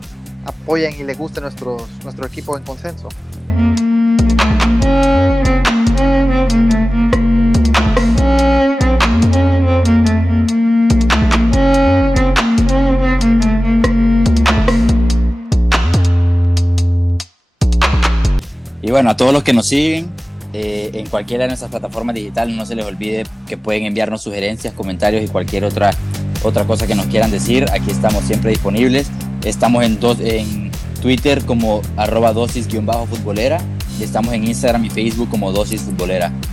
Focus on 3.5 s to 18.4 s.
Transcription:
Already playing: F2
3.56 A#3
3.77 A#3, closed hi-hat
4.19 A#1, closed hi-hat
4.30 closed hi-hat
4.40 C#2 A3, clap
4.50 A#1
4.61 A#3, clap, closed hi-hat
4.71 A1
4.82 F#1 C#4, closed hi-hat
5.03 closed hi-hat
5.13 F#2
5.29 F#1
5.45 F#1 C4, closed hi-hat
5.66 A#3, clap, closed hi-hat
5.87 F#1, closed hi-hat
5.97 C#4, closed hi-hat
6.29 C4
6.50 A#3, closed hi-hat
6.71 A3, closed hi-hat
6.92 A#3
7.13 F#1 A#3, cross-stick, closed hi-hat
7.54 C#2, closed hi-hat
7.65 closed hi-hat
7.76 A3, clap, closed hi-hat
7.86 F#1
7.97 A#3, cross-stick, open hi-hat
8.07 A#1
8.17 A#1 C#4, closed hi-hat
8.39 closed hi-hat
8.81 A#1 C4, closed hi-hat
9.02 A#3, clap, closed hi-hat
9.12 F2
9.22 F2, closed hi-hat
9.33 C#4, closed hi-hat
9.64 C4
9.85 A#3, closed hi-hat
10.06 A3, closed hi-hat
10.27 A#3
10.48 A#3, closed hi-hat
10.90 A#1, closed hi-hat
11.01 closed hi-hat
11.11 C#2 A3, clap
11.22 A#1
11.32 A#3, clap, closed hi-hat
11.43 A1
11.53 F#1 C#4, closed hi-hat
11.74 closed hi-hat
11.85 F#2
12.00 F#1
12.16 F#1 C4, closed hi-hat
12.37 A#3, clap, closed hi-hat
12.58 F#1, closed hi-hat
12.69 C#4, closed hi-hat
13.00 C4
13.21 A#3, closed hi-hat
13.42 A3, closed hi-hat
13.63 A#3
13.84 F#1 A#3, cross-stick, closed hi-hat
14.26 C#2, closed hi-hat
14.37 closed hi-hat
14.47 A3, clap, closed hi-hat
14.57 F#1
14.68 A#3, cross-stick, open hi-hat
14.78 A#1
14.89 A#1, closed hi-hat
15.10 closed hi-hat
15.52 A#1, closed hi-hat
15.73 clap, closed hi-hat
15.83 F2
15.94 F2, closed hi-hat
16.05 closed hi-hat
16.57 closed hi-hat
16.78 closed hi-hat
17.20 closed hi-hat
17.61 A#1, closed hi-hat
17.72 closed hi-hat
17.83 C#2, clap
17.93 A#1
18.04 clap, closed hi-hat
18.14 A1
18.25 F#1, closed hi-hat

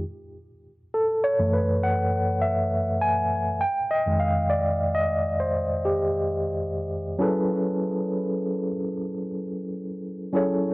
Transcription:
0.94 A4
1.24 C#5
1.39 F#2 E3 A3
1.53 B4
1.83 F#5
2.42 E5
3.02 G#5
3.61 G5
3.91 D#5
4.06 F2 D#3 G#3
4.20 F5
4.50 D5
4.95 D#5
5.40 C5
5.85 G4
7.19 F#3 C#4 E4 G#4 A4 B4
10.33 F#3 C#4 E4 G#4 A4 C#5

